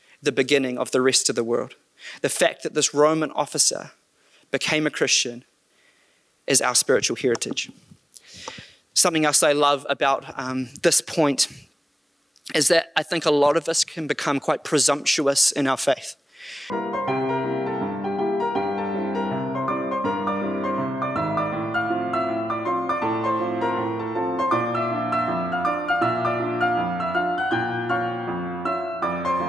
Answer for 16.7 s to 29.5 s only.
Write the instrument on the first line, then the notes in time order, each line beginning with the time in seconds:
upright piano
16.72 G3 A#3 E4 A#4 A#5
16.93 C5 C6
17.07 C3 G4 G5
17.29 A#4 A#5
17.44 G3 A#3 E4
17.66 A4 A5
17.81 G2
18.04 G4 G5
18.18 G3 A#3 E4 G4 G5
18.40 A#4 A#5
18.55 G2 G4 G5
18.78 A4 A5
18.94 G3 C4 E4
19.15 A#4 A#5
19.31 C3
19.55 C5 C6
19.68 G3 C4 E4 D5 D6
19.91 C5 C6
20.04 G2 A#4 A#5
20.27 D5 D6
20.42 G3 C4 E4
20.64 C5 C6
20.78 C3
21.02 D5 D6
21.15 G#1 G#2 E5 E6
21.37 D5 D6
21.52 A2
21.74 F5 F6
21.90 F3 C4 F4
22.13 E5 E6
22.29 A2
22.50 D5 D6
22.65 F3 C4 F4 C5 C6
22.89 D5 D6
23.02 A2 A4 A5
23.24 C5 C6
23.40 F3 C4 F4
23.61 A#4 A#5
23.78 A2
23.99 A4 A5
24.15 F3 C4 F4 A4 A5
24.39 C5 C6
24.51 A#2 D5 D6
24.75 E5 E6
24.91 F3 D4 F4
25.12 E5 E6
25.28 F2
25.52 F5 F6
25.65 F3 D4 F4 D5 D6
25.88 F5 F6
26.01 A#2 E5 E6
26.25 D5 D6
26.40 F3 D4 F4
26.61 F5 F6
26.77 F2
27.00 E5 E6
27.15 F3 D4 F4 F5 F6
27.38 F#5 F#6
27.51 A#2 G5 G6
27.89 F3 C#4 F4 F5 C#6 F6
28.28 F2
28.65 F3 C#4 F4 E5 E6
29.02 F2 D5 D6
29.25 C5 C6
29.40 F3 A3 F4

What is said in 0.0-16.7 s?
the beginning of the rest of the world. The fact that this Roman officer became a Christian is our spiritual heritage. Something else I love about um, this point is that I think a lot of us can become quite presumptuous in our faith.